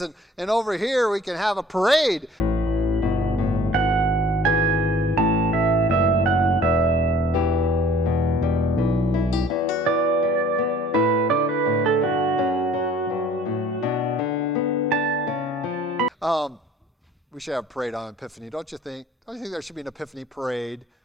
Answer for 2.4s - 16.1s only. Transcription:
2.40 2.65 A1 medium
2.40 3.02 A2 medium
2.40 4.39 E3 medium
2.40 3.35 B5 medium
2.66 3.00 A1 medium
3.02 3.70 G1 medium
3.02 3.38 B2 medium
3.38 3.74 A2 medium
3.74 5.13 G#1 medium
3.74 5.13 G#2 medium
3.74 4.45 F#5 medium
4.45 6.29 E3 medium
4.45 5.13 G#4 medium
4.45 5.17 G#5 medium
5.17 5.51 A1 medium
5.17 6.61 A2 medium
5.17 5.54 A5 loud
5.53 5.87 A1 medium
5.53 5.87 E5 medium
5.89 6.57 F#1 medium
5.89 6.25 G2 medium
5.89 6.26 E5 medium
6.26 6.61 F#2 medium
6.26 6.59 F#5 medium
6.61 8.37 E1 medium
6.61 9.49 E2 medium
6.61 7.65 E5 medium
7.34 8.77 E3 medium
7.34 9.14 G4 medium
8.06 8.77 B2 medium
8.41 8.75 E1 medium
8.41 10.21 G3 medium
8.77 9.45 B1 loud
8.77 9.45 E3 medium
9.14 9.32 E4 medium
9.32 9.50 G4 soft
9.50 10.94 E2 medium
9.50 9.69 E4 medium
9.69 10.94 F#4 medium
9.86 10.89 E3 medium
9.86 10.91 D5 medium
10.23 10.94 G3 medium
10.58 10.94 B3 medium
10.94 11.29 A2 medium
10.94 12.38 E4 medium
10.94 11.29 B4 medium
11.30 12.38 D3 medium
11.30 11.47 D5 medium
11.49 11.83 B4 medium
11.66 12.02 A2 medium
11.86 12.02 A4 medium
12.01 12.38 G2 medium
12.01 14.16 F#4 medium
12.38 13.10 F#2 medium
12.38 13.78 C#4 medium
12.73 13.78 F#3 medium
13.10 13.46 G2 medium
13.45 13.82 A2 medium
13.83 14.19 B2 medium
13.83 14.90 D4 medium
14.19 15.27 D3 medium
14.55 15.23 B3 medium
14.91 15.23 D4 soft
14.91 15.97 A5 medium
15.27 15.63 C#3 medium
15.27 16.08 C#4 medium
15.63 16.08 F3 medium
16.00 16.08 B3 medium
16.00 16.08 B5 medium

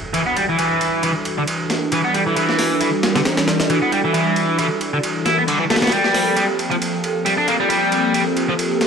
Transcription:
0.00 5.88 E3 medium
0.00 5.88 G3 medium
0.00 5.88 D4 medium
0.00 5.88 F#4 medium
0.00 5.88 A4 medium
0.00 impact medium
0.14 0.22 E3 medium
0.14 ride medium
0.27 0.36 B3 medium
0.37 0.44 G3 medium
0.37 ride medium
0.49 0.58 E3 medium
0.59 1.03 E3 medium
0.59 ride medium
0.81 ride medium
1.03 1.11 E3 medium
1.03 ride medium
1.25 ride medium
1.38 1.42 D3 medium
1.47 ride medium
1.70 snare soft
1.70 ride medium
1.92 2.00 E3 medium
1.92 ride medium
2.04 2.13 B3 medium
2.14 2.22 G3 medium
2.14 ride medium
2.27 2.36 E3 medium
2.36 2.80 E3 medium
2.36 ride medium
2.49 snare soft
2.59 snare soft
2.59 open hi-hat medium
2.81 2.89 E3 medium
2.81 ride medium
3.03 snare medium
3.03 ride medium
3.15 3.19 D3 medium
3.15 snare loud
3.15 ride medium
3.25 snare medium
3.25 ride medium
3.37 snare loud
3.37 ride medium
3.48 snare loud
3.48 ride medium
3.60 snare medium
3.60 ride medium
3.70 3.77 E3 medium
3.70 ride medium
3.82 3.91 B3 medium
3.92 4.00 G3 medium
3.92 ride medium
4.04 4.13 E3 medium
4.14 4.58 E3 medium
4.14 ride medium
4.36 ride medium
4.59 4.66 E3 medium
4.59 ride medium
4.81 ride medium
4.93 4.97 D3 medium
5.03 ride medium
5.26 5.37 E4 medium
5.26 snare soft
5.26 ride medium
5.38 5.42 B3 medium
5.48 5.59 D3 medium
5.48 ride medium
5.60 5.63 E3 medium
5.70 5.75 A3 medium
5.70 snare medium
5.70 ride medium
5.76 snare medium
5.76 ride medium
5.82 5.91 B3 medium
5.82 snare medium
5.82 ride medium
5.87 snare medium
5.87 ride medium
5.92 8.87 F3 medium
5.92 6.36 G3 medium
5.92 8.87 A#3 medium
5.92 8.87 C4 medium
5.92 8.87 G4 medium
5.92 8.87 A4 medium
5.92 ride medium
6.04 snare soft
6.14 snare soft
6.14 open hi-hat medium
6.37 6.44 G3 medium
6.37 ride medium
6.59 ride medium
6.71 6.75 F3 medium
6.71 ride soft
6.82 ride medium
7.04 ride medium
7.26 7.33 G3 medium
7.26 ride medium
7.38 7.47 D4 medium
7.48 7.55 A#3 medium
7.48 ride medium
7.60 7.69 G3 medium
7.70 8.13 G3 medium
7.70 ride medium
7.92 ride medium
8.14 8.22 G3 medium
8.14 ride medium
8.37 ride medium
8.49 8.53 F3 medium
8.59 ride medium
8.81 snare medium
8.81 ride medium

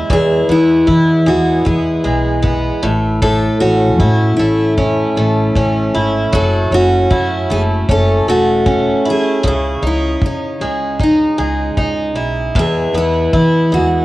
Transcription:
0.00 1.26 G#3 medium
0.00 0.18 C#4 medium
0.00 0.87 E4 medium
0.10 0.42 E2 medium
0.10 2.82 E2 medium
0.10 0.51 G#4 medium
0.10 kick loud
0.48 0.81 E2 medium
0.48 1.64 B3 soft
0.48 1.30 E4 medium
0.87 1.28 E3 medium
0.87 4.00 E4 medium
0.87 kick medium
1.26 1.58 E2 medium
1.26 2.03 G#3 medium
1.26 1.64 F#4 medium
1.65 1.98 E2 medium
1.65 2.41 B3 medium
1.65 2.40 G#4 medium
1.65 kick medium
2.04 2.68 B1 medium
2.04 2.90 G#3 medium
2.42 2.90 B3 medium
2.42 kick medium
2.83 3.47 A1 medium
2.83 3.21 A2 medium
3.22 6.33 A2 medium
3.22 3.60 A4 medium
3.22 kick medium
3.60 3.99 A1 medium
3.60 4.77 C#4 medium
3.60 4.36 F#4 medium
3.99 4.31 A2 medium
3.99 5.94 E4 medium
3.99 kick medium
4.37 5.02 A1 medium
4.37 5.17 A3 medium
4.37 4.74 E4 medium
4.78 5.56 C#4 medium
4.78 5.51 E4 medium
4.78 kick medium
5.16 5.48 A1 medium
5.16 7.50 A3 medium
5.55 5.87 A1 medium
5.55 6.72 C#4 medium
5.55 kick medium
5.94 6.26 G#1 medium
5.94 7.10 E4 medium
6.32 6.65 F#1 medium
6.32 9.44 F#3 medium
6.32 6.74 A4 medium
6.32 kick loud
6.71 7.03 F#1 medium
6.71 7.89 C#4 medium
6.71 7.51 F#4 medium
7.10 7.42 F#2 medium
7.10 9.05 E4 medium
7.10 kick medium
7.50 7.82 F#1 medium
7.50 8.27 A3 medium
7.50 7.62 G#4 medium
7.89 8.21 F#1 medium
7.89 8.66 C#4 medium
7.89 8.26 A4 medium
7.89 kick medium
8.27 8.91 E1 medium
8.27 9.52 A3 medium
8.27 9.09 F#4 medium
8.66 9.82 C#4 medium
8.66 kick loud
9.05 9.86 E4 medium
9.10 9.44 G#4 medium
9.43 9.76 C#2 medium
9.43 12.55 C#3 medium
9.43 kick loud
9.47 9.86 G#4 medium
9.82 10.14 C#2 medium
9.82 10.99 D#4 medium
9.87 10.25 E4 medium
10.22 10.54 C#3 medium
10.22 kick loud
10.26 11.03 C#4 medium
10.61 11.25 C#2 medium
10.61 11.38 G#3 medium
11.00 11.76 D#4 medium
11.00 12.14 D#4 medium
11.00 kick medium
11.38 11.71 C#2 medium
11.38 13.72 G#3 medium
11.77 12.16 C#2 medium
11.77 12.63 D#4 medium
11.77 kick medium
12.16 12.48 B1 medium
12.16 13.33 E4 medium
12.55 12.87 E2 medium
12.55 14.05 E2 medium
12.55 kick loud
12.59 12.94 G#4 medium
12.94 13.26 E2 medium
12.94 14.05 B3 medium
12.98 13.76 E4 medium
13.33 13.74 E3 medium
13.33 14.05 E4 medium
13.33 kick medium
13.72 14.04 E2 medium
13.72 14.05 G#3 soft
13.72 14.05 F#4 medium

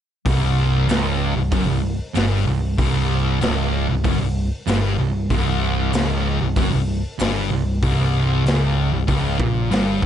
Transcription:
0.26 0.85 C1 loud
0.26 0.88 C2 loud
0.26 kick loud
0.26 open hi-hat medium
0.89 1.33 C#1 medium
0.89 1.35 C#2 loud
0.89 snare loud
0.89 open hi-hat medium
1.37 1.51 C1 medium
1.37 1.52 C2 medium
1.52 1.66 F#1 medium
1.52 1.67 F#2 loud
1.52 kick loud
1.52 open hi-hat medium
1.69 1.98 C1 medium
1.69 1.93 C2 medium
2.15 2.45 G1 medium
2.15 2.46 G2 loud
2.15 snare loud
2.15 open hi-hat medium
2.47 2.76 C1 medium
2.47 2.72 C2 medium
2.78 3.37 C1 loud
2.78 3.40 C2 loud
2.78 kick loud
2.78 open hi-hat medium
3.41 3.86 C#1 loud
3.41 3.87 C#2 loud
3.41 snare loud
3.41 open hi-hat medium
3.89 4.04 C1 medium
3.89 4.05 C2 medium
4.04 4.19 F#1 medium
4.04 4.19 F#2 loud
4.04 kick loud
4.04 open hi-hat medium
4.21 4.50 C1 medium
4.21 4.46 C2 medium
4.67 4.97 G1 medium
4.67 4.98 G2 loud
4.67 snare loud
4.67 open hi-hat medium
4.98 5.28 C1 medium
4.98 5.24 C2 medium
5.30 5.89 C1 loud
5.30 5.92 C2 loud
5.30 kick loud
5.30 open hi-hat medium
5.93 6.37 C#1 loud
5.93 6.40 C#2 loud
5.93 snare loud
5.93 open hi-hat medium
6.41 6.55 C1 medium
6.41 6.56 C2 medium
6.56 6.71 F#1 medium
6.56 6.72 F#2 loud
6.56 kick loud
6.56 open hi-hat medium
6.73 7.02 C1 medium
6.73 6.98 C2 medium
7.19 7.49 G1 loud
7.19 7.50 G2 medium
7.19 snare loud
7.19 open hi-hat medium
7.51 7.80 C1 medium
7.51 7.77 C2 medium
7.82 8.41 C1 medium
7.82 8.44 C2 loud
7.82 kick loud
7.82 open hi-hat medium
8.46 8.89 C#1 medium
8.46 8.92 C#2 loud
8.46 snare loud
8.46 open hi-hat medium
8.93 9.07 C1 medium
8.93 9.07 C2 medium
9.07 9.38 C#1 loud
9.07 9.38 C#2 loud
9.07 kick loud
9.07 open hi-hat medium
9.39 9.69 A#1 medium
9.39 9.70 A#2 loud
9.39 kick loud
9.71 10.00 G1 medium
9.71 10.02 G2 loud
9.71 snare loud
9.71 open hi-hat medium
10.02 10.06 G#1 medium
10.02 10.06 G#2 medium
10.02 kick loud

